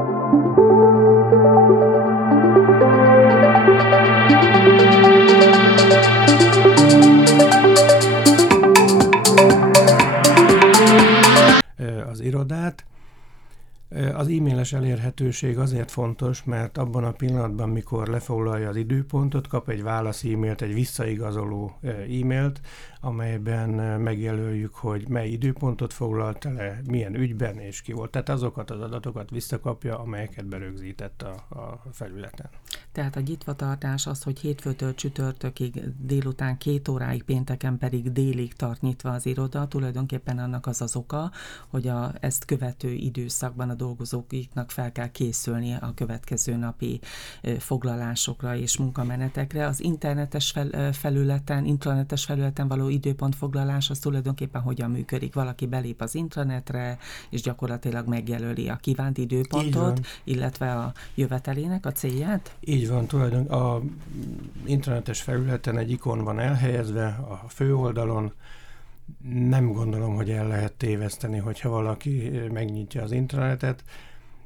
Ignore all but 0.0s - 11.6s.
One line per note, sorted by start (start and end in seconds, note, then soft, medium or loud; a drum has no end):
0.00 0.53 C3 medium
0.00 0.53 A3 medium
0.00 0.53 F4 medium
0.08 shaker soft
0.33 0.40 D4 medium
0.33 shaker medium
0.45 0.53 F4 medium
0.45 shaker soft
0.57 8.47 A#2 medium
0.57 8.47 A3 medium
0.57 8.47 G4 medium
0.57 0.65 G4 loud
0.57 1.22 A4 loud
0.57 shaker soft
0.70 0.81 G4 loud
0.82 0.90 A#4 loud
0.82 shaker medium
0.95 shaker soft
1.07 1.15 G5 medium
1.07 shaker soft
1.32 1.96 A4 medium
1.32 1.44 A#4 medium
1.32 shaker medium
1.44 1.56 D5 medium
1.44 shaker soft
1.57 1.64 G5 loud
1.57 shaker soft
1.69 1.81 G4 loud
1.81 1.86 D5 medium
1.81 shaker medium
1.94 2.02 D5 medium
1.94 shaker soft
2.06 shaker soft
2.31 2.39 D4 medium
2.31 shaker medium
2.44 2.51 F4 medium
2.44 shaker soft
2.56 2.64 G4 loud
2.56 shaker soft
2.68 2.80 G4 loud
2.81 2.88 A#4 medium
2.81 3.45 C5 medium
2.81 shaker medium
2.93 shaker soft
3.05 3.13 G5 medium
3.05 shaker soft
3.30 3.42 A#4 medium
3.30 shaker medium
3.43 3.54 D5 medium
3.43 shaker soft
3.55 3.63 G5 loud
3.55 shaker soft
3.68 3.79 G4 loud
3.80 3.84 D5 medium
3.80 shaker medium
3.92 4.00 D5 medium
3.92 shaker soft
4.05 shaker soft
4.29 4.37 D4 medium
4.29 shaker medium
4.42 4.50 F4 medium
4.42 shaker soft
4.54 5.19 G4 loud
4.54 4.62 G4 loud
4.54 shaker soft
4.67 4.78 G4 loud
4.79 4.87 A#4 medium
4.79 shaker medium
4.91 shaker soft
5.04 5.12 G5 medium
5.04 shaker soft
5.28 5.93 G4 loud
5.28 5.40 A#4 medium
5.28 shaker medium
5.41 5.52 D5 medium
5.41 shaker soft
5.53 5.61 G5 loud
5.53 shaker soft
5.66 5.77 G4 medium
5.78 5.83 D5 medium
5.78 shaker medium
5.91 5.98 D5 medium
5.91 shaker soft
6.03 shaker soft
6.28 6.35 D4 medium
6.28 shaker medium
6.40 6.48 F4 medium
6.40 shaker soft
6.52 6.60 G4 loud
6.52 shaker soft
6.65 6.76 G4 loud
6.77 7.42 D4 medium
6.77 6.85 A#4 medium
6.77 shaker medium
6.90 shaker soft
7.02 7.10 G5 medium
7.02 shaker soft
7.27 7.39 A#4 medium
7.27 shaker medium
7.39 7.51 D5 medium
7.39 shaker soft
7.52 7.59 G5 loud
7.52 shaker soft
7.64 7.76 G4 loud
7.76 7.81 D5 medium
7.76 shaker medium
7.89 7.97 D5 medium
7.89 shaker soft
8.01 shaker soft
8.26 8.34 D4 medium
8.26 shaker medium
8.38 8.46 F4 medium
8.38 shaker soft
8.51 11.61 C3 medium
8.51 11.61 A3 medium
8.51 11.61 F4 medium
8.51 9.15 G4 medium
8.51 8.59 G4 loud
8.51 kick loud
8.51 riser medium
8.51 low woodblock soft
8.51 shaker soft
8.63 8.75 G4 loud
8.76 8.83 A4 medium
8.76 closed hi-hat loud
8.76 low woodblock medium
8.76 shaker medium
8.88 shaker soft
9.00 9.08 G5 medium
9.00 kick loud
9.00 shaker soft
9.13 low woodblock soft
9.25 9.90 G4 medium
9.25 9.37 A4 medium
9.25 closed hi-hat loud
9.25 shaker medium
9.38 9.49 D5 medium
9.38 low woodblock medium
9.38 shaker soft
9.50 9.58 G5 medium
9.50 kick loud
9.50 shaker soft
9.63 9.74 G4 medium
9.75 9.80 D5 medium
9.75 closed hi-hat loud
9.75 low woodblock medium
9.75 shaker medium
9.87 9.95 D5 medium
9.87 shaker soft
10.00 kick loud
10.00 low woodblock medium
10.00 shaker soft
10.24 10.32 D4 medium
10.24 closed hi-hat loud
10.24 shaker medium
10.37 10.45 F4 medium
10.37 low woodblock soft
10.37 shaker soft
10.49 10.57 G4 loud
10.49 kick loud
10.49 shaker soft
10.62 10.73 G4 loud
10.62 low woodblock medium
10.74 11.39 A4 medium
10.74 10.82 A4 loud
10.74 closed hi-hat loud
10.74 shaker medium
10.87 shaker soft
10.99 11.07 G5 medium
10.99 kick loud
10.99 low woodblock soft
10.99 shaker soft
11.24 11.35 A4 medium
11.24 closed hi-hat loud
11.24 low woodblock medium
11.24 shaker medium
11.36 11.48 D5 medium
11.36 shaker soft
11.48 11.56 G5 loud
11.48 kick loud
11.48 shaker soft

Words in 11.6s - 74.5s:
az irodát. Az e-mailes elérhetőség azért fontos, mert abban a pillanatban, mikor lefoglalja az időpontot, kap egy válasz e-mailt, egy visszaigazoló e-mailt, amelyben megjelöljük, hogy mely időpontot foglalt le, milyen ügyben és ki volt. Tehát azokat az adatokat visszakapja, amelyeket berögzített a, a felületen. Tehát a nyitvatartás az, hogy hétfőtől csütörtökig délután két óráig, pénteken pedig délig tart nyitva az iroda, tulajdonképpen annak az az oka, hogy a, ezt követő időszakban a dolgozóknak fel kell készülni a következő napi foglalásokra és munkamenetekre. Az internetes fel, felületen, internetes felületen való időpontfoglalás az tulajdonképpen hogyan működik? Valaki belép az intranetre, és gyakorlatilag megjelöli a kívánt időpontot, illetve a jövetelének a célját? Így van, tulajdonképpen a internetes felületen egy ikon van elhelyezve a főoldalon, nem gondolom, hogy el lehet téveszteni, hogyha valaki megnyitja az internetet.